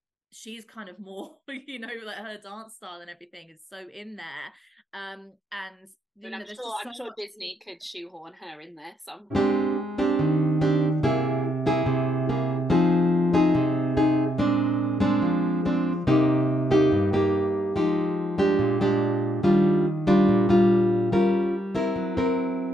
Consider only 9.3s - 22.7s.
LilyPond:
\new Staff \with { instrumentName = "Nylon-string guitar" } { \time 4/4 \key bes \mixolydian \tempo 4 = 143 << { <c' d' g'>4 r8 <c' d' g'>4. <c' d' g'>8 r8 | <bes e' gis'>4 r8 <bes e' gis'>4. <bes e' gis'>8 r8 | <c' ees' aes'>4. <c' ees' aes'>4. <c' ees' aes'>8 r8 | <aes c' d'>4. <aes c' d'>4. <aes c' d'>8 r8 |
\key c \minor <bes ees' g'>4. <bes ees' g'>4 <bes ees' g'>4. | <aes ees' g'>4. <aes d' g'>4 <aes d' g'>4. | <g d' f'>4 r8 <g d' f'>4 <g d' f'>4. | <des' f' bes'>4 r8 <c' e' bes'>4 <bis e' ais'>4. | } \\ { aes2 ees2 | c2 c2 | f2 c2 | bes,2 f2 |
c2 g,2 | f2 bes,2 | ees2 bes,2 | g2 fis2 | } >> }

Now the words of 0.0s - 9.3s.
she's kind of more you know like her dance style and everything is so in there um and and I'm sure I'm sure Disney could shoehorn her in there somehow.